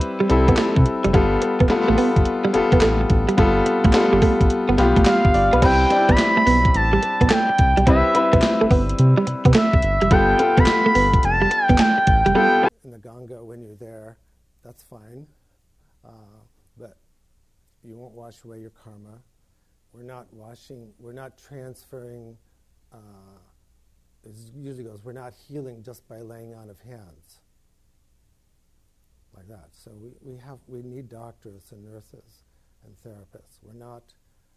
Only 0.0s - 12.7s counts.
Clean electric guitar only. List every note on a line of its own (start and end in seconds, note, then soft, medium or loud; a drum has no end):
0.20 0.26 G3 medium
0.30 muted clean electric guitar stroke soft
0.48 0.54 B3 medium
0.58 0.69 A3 medium
0.76 muted clean electric guitar stroke soft
1.04 1.10 G3 medium
1.14 1.26 G3 medium
1.42 muted clean electric guitar stroke soft
1.60 1.66 B3 medium
1.70 muted clean electric guitar stroke soft
1.88 1.94 A3 medium
1.98 2.10 B3 medium
2.45 2.51 G3 medium
2.54 muted clean electric guitar stroke soft
2.73 2.79 B3 medium
2.82 2.94 A3 medium
3.01 muted clean electric guitar stroke soft
3.29 3.35 G3 medium
3.38 3.50 G3 medium
3.66 muted clean electric guitar stroke soft
3.85 3.91 A3 medium
3.94 muted clean electric guitar stroke soft
4.13 4.19 G3 medium
4.22 4.34 A3 medium
4.69 4.75 B3 medium
4.79 muted clean electric guitar stroke soft
4.97 5.03 A3 medium
5.06 5.18 G3 medium
5.25 muted clean electric guitar stroke soft
5.53 5.59 B3 medium
5.62 5.74 C4 medium
5.91 muted clean electric guitar stroke soft
6.09 6.15 B3 medium
6.18 muted clean electric guitar stroke soft
6.37 6.43 A3 medium
6.47 6.58 B3 medium
6.93 6.99 G3 medium
7.03 muted clean electric guitar stroke soft
7.21 7.27 B3 medium
7.31 7.42 A3 medium
7.49 muted clean electric guitar stroke soft
7.77 7.83 G3 medium
7.87 7.98 C4 medium
8.15 muted clean electric guitar stroke soft
8.33 8.39 B3 medium
8.43 muted clean electric guitar stroke soft
8.61 8.67 A3 medium
8.71 8.82 B3 medium
9.17 9.23 G3 medium
9.27 muted clean electric guitar stroke soft
9.45 9.51 B3 medium
9.55 9.67 A3 medium
9.74 muted clean electric guitar stroke soft
10.02 10.08 G3 medium
10.11 10.23 G3 medium
10.40 muted clean electric guitar stroke soft
10.58 10.64 B3 medium
10.67 muted clean electric guitar stroke soft
10.86 10.92 A3 medium
10.95 11.07 B3 medium
11.42 11.48 G3 medium
11.51 muted clean electric guitar stroke soft
11.70 11.76 B3 medium
11.79 11.91 A3 medium
11.98 muted clean electric guitar stroke soft
12.26 12.32 G3 medium
12.35 12.47 G3 medium
12.63 muted clean electric guitar stroke soft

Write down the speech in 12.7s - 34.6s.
in the Ganga when you're there, that's fine. Uh, but you won't wash away your karma. We're not washing. We're not transferring. Usually goes. We're not healing just by laying on of hands. Like that. So we, we have we need doctors and nurses and therapists. We're not.